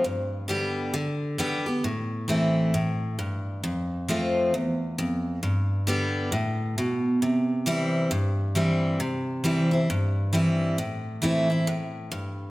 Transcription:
0.04 G2
0.48 D3 G3 B3 G4
0.94 D3
1.38 D3 G3 B3 G4
1.66 B3 G4
1.84 A2
2.28 E3 A3 C4 E4
2.74 A2
3.19 G2
3.63 F2
4.08 F3 A3 C4 F4
4.54 E2
4.98 F2
5.43 G2
5.87 D3 G3 B3 G4
6.32 A2
6.78 B2
7.22 C3
7.66 E3 G3 C4 E4
8.11 G2
8.55 E3 G3 C4 E4
9.00 C3
9.44 E3 G3 C4 E4
9.71 C4 E4
9.90 G2
10.33 E3 G3 C4 E4
10.78 A2
11.22 E3 A3 C4 E4
11.50 C4 E4
11.67 A2
12.12 G2

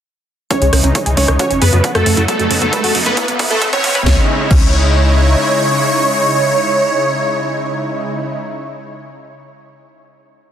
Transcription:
0.50 C#3 E3 G#3 C#4 D#4 C#5, kick, closed hi-hat, riser
0.62 C#2 G#3, closed hi-hat
0.73 C#2 C#3 E3 G#3 C#4 D#4, cross-stick, open hi-hat
0.84 C#2 C#3 E3 G#3 C#4 D#4, closed hi-hat
0.95 C#5, kick, closed hi-hat
1.06 C#2 C#3 E3 G#3 D#4 G#4, closed hi-hat
1.17 C#2 C#3 E3 G#3 C#4 D#4 C#5, kick, open hi-hat
1.28 C#2 C#5, cross-stick, closed hi-hat
1.39 C#4 F#4 C#5, kick, closed hi-hat
1.50 F#1 C#4, closed hi-hat
1.61 F#2 C#3 F#3 A3 B3 F#4 G#4 B4, open hi-hat
1.73 F#2 F#4, closed hi-hat
1.84 F#5, kick, closed hi-hat
1.95 F#2 C#3 F#3 A3 F#4 A4, cross-stick, closed hi-hat
2.06 F#2 C#3 F#3 A3 C#4 F#4, open hi-hat
2.17 F#2 E4, closed hi-hat
2.28 C#3 F#3 A3 B3 D#4 A4, kick, closed hi-hat
2.39 F#2 F#3, closed hi-hat
2.50 F#2 C#3 F#3 B3 C#4 D#4, open hi-hat
2.61 F#2 C#3 F#3 A3 B3 D#4 A4, closed hi-hat
2.73 B4, kick, closed hi-hat
2.84 F#2 C#3 F#3 B3 D#4 F#4, open hi-hat
2.95 F#2 C#3 F#3 B3 D#4, open hi-hat
3.06 F#2 A3 B3 B4, closed hi-hat
3.17 E4, kick, closed hi-hat
3.28 E1 B3, closed hi-hat
3.39 E2 C#3 G#3 B3 E4, kick, open hi-hat
3.50 E2 A3 E4 A4, closed hi-hat
3.62 E5, kick, closed hi-hat
3.73 E2 C#3 G#3 B3 C#4 E4 C#5, kick, closed hi-hat
3.84 E2 C#3 G#3 B3 E4, kick, open hi-hat
3.95 E2 B4, kick, closed hi-hat
4.06 C#2 C#3 G#3 C#4 D#4 E4 C#5, kick, snare
4.51 C#2 C#4 C#5, kick, crash

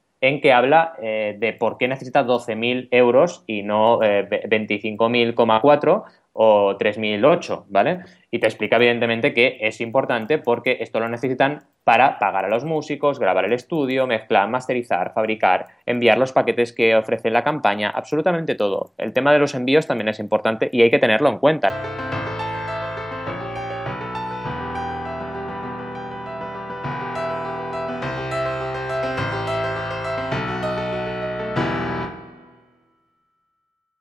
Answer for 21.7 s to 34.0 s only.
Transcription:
Already playing: C2 G2 C4 A4 E5 A5
21.70 C5
21.84 A4
21.98 C4 C5
22.12 A1 C5
22.27 A4
22.39 A5
22.55 C5
22.68 E5
22.82 C5
22.97 A4
23.11 C4 C5
23.27 A#1 C#5
23.41 G4
23.56 G5
23.70 C#5
23.86 B1 B4
24.01 A4
24.15 A5
24.31 B4
24.44 E1 E2 B4
24.60 G4
24.75 G5
24.91 B4
25.05 E5
25.20 G3 B4
25.34 G4
25.48 G3 B4
25.63 B2 G4
25.79 B4
25.95 G5
26.11 B4
26.26 E5
26.41 G3 B4
26.55 G4
26.70 G3 B4
26.84 E1 E2 B4
27.01 G4
27.15 E5
27.29 B4
27.45 G4
27.59 B4
27.73 E5
27.88 B3 B4
28.02 C2 C5
28.18 G4
28.31 E5
28.45 C5
28.61 G4
28.74 C5
28.89 E5
29.03 C4 C5
29.17 A1 C5
29.32 G4
29.47 E5
29.64 C5
29.76 G4
29.91 C5
30.04 E5
30.18 C4 C5
30.32 B1 A4
30.48 F#4
30.63 D#5
30.77 A4
30.92 F#4
31.07 A4
31.22 D#5
31.39 A3 A4
31.56 E1 B1 E3 G3 B3 E4

